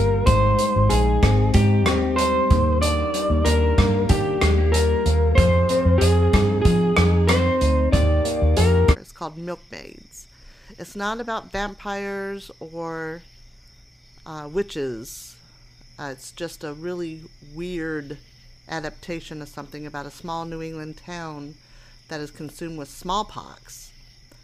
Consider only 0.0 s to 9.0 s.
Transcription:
Already playing: G1 D#3 G3 A#3 D4 A#4
0.26 G#1 G#2 D#4 C5, kick, closed hi-hat
0.59 closed hi-hat
0.76 G#1
0.89 A#1 D#4 G#4, closed hi-hat
1.22 G#1 C4, kick, cross-stick, closed hi-hat
1.54 G#2 D#4 G4, kick, closed hi-hat
1.86 D#2 C4, cross-stick, closed hi-hat
2.16 G3 C5, closed hi-hat
2.50 D#2 D#3, kick, closed hi-hat
2.81 D#3 D4 D5, closed hi-hat
3.14 G3, closed hi-hat
3.30 D#2
3.45 D#2 D4 A#4, closed hi-hat
3.78 G2 A#3, kick, cross-stick, closed hi-hat
4.09 D#3 D4 G4, kick, closed hi-hat
4.41 D#2 G#3, cross-stick, closed hi-hat
4.57 A#3
4.72 G3 A#4, closed hi-hat
5.05 D#2 A#3, closed hi-hat
5.35 F2 F3 G#4 C5, kick, closed hi-hat
5.69 C4, closed hi-hat
5.85 F2
5.98 F2 G#4, closed hi-hat
6.33 G2 D#4, kick, cross-stick, closed hi-hat
6.62 F3 G#4, kick, closed hi-hat
6.96 F2 D#4, cross-stick, closed hi-hat
7.27 C4 C5, cross-stick, closed hi-hat
7.61 D2 D#4, closed hi-hat
7.92 D#2 D#3 G4 D5, kick, closed hi-hat
8.24 A#3, closed hi-hat
8.42 D#2
8.57 F2 G4 A#4, closed hi-hat
8.88 D#2 D4, kick, cross-stick, closed hi-hat

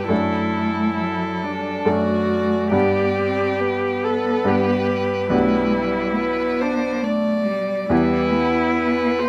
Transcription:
Already playing: G2 B3 D4 G4
0.09 F#2 A3 D4 E4 A4
0.97 F#3 A4
1.42 G3 D4
1.85 F#2 A3 D4 F#4 A4 D5
2.71 G2 B3 D4 G4 D5
3.17 C4
3.59 B3 B4
4.04 A4
4.45 G2 B3 D4 G4
5.30 B1 A3 B3 D4 E4 G4
5.72 G3
6.15 B3 B4
6.60 D4 C5
7.02 A3 D5
7.45 G3
7.90 E2 G3 B3 E4 G4 B4
8.32 B3
8.77 B4
9.18 C5

